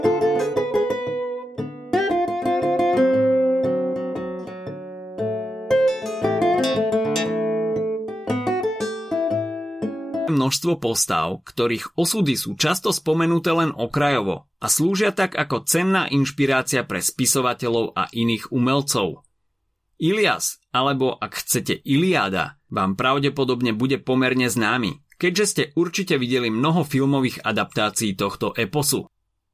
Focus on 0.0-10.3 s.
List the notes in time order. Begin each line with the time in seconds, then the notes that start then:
0.03 G#2 D3 B3 F4 A4
0.21 F4 A4
0.35 B3 G#4
0.40 B4
0.56 D3 G#4 B4
0.74 G#4 B4
0.90 B4
1.07 D3
1.58 D3 B3
1.93 G4
2.09 D2 F4
2.28 F4
2.42 C4 F4
2.62 D3 F4
2.79 F4
2.93 F#3 C4
3.13 A2 F#3
3.63 D3 F#3
3.96 F#3
4.15 D2 F#3
4.47 F#3
4.67 D3
5.18 A2 A3
5.70 D3 C5
5.88 A4
6.02 A3 G#4
6.21 A2 E3 A3 G4
6.42 F4
6.53 F#3
6.58 C4
6.63 A3
6.74 E3 A3
6.92 A3
7.05 D3
7.16 E3
7.25 E2 E3
7.76 E3
8.08 G4
8.27 A2 B3
8.47 F#4
8.63 A4
8.80 A3 G4
9.11 E4
9.30 A2 E4
9.82 A3 C#4
10.14 E4